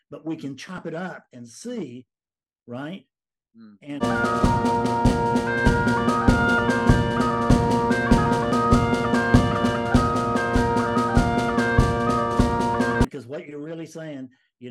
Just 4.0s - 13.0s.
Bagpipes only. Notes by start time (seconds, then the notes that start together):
Already playing: A#2 A#3 D5
4.10 G5
4.15 F5
4.24 D#5
4.45 A#4
5.47 C5
5.67 A#4
5.97 D5
6.08 D#5
6.21 G5
6.29 F5
6.58 D5
6.68 C5
6.89 D5
7.17 D#5 F5
7.31 D5
7.50 A#4
7.90 C5
8.07 A#4 D5
8.17 G#4
8.25 A#4
8.42 D5
8.53 D#5
8.74 F5
9.04 D5
9.14 C5
9.35 D5
9.52 D5 F5
9.75 F5
9.92 G5
9.96 D#5
10.36 C5
10.57 A#4
10.80 D#5 F5
10.86 D5
10.96 D#5
11.08 G5
11.16 F5
11.49 D5
11.58 C5
11.78 D5
12.07 D#5
12.18 D5
12.39 A#4
12.74 D5
12.80 C5
12.91 C5 D5
13.01 A#4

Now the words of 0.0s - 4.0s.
but we can chop it up and see, right? Mm. And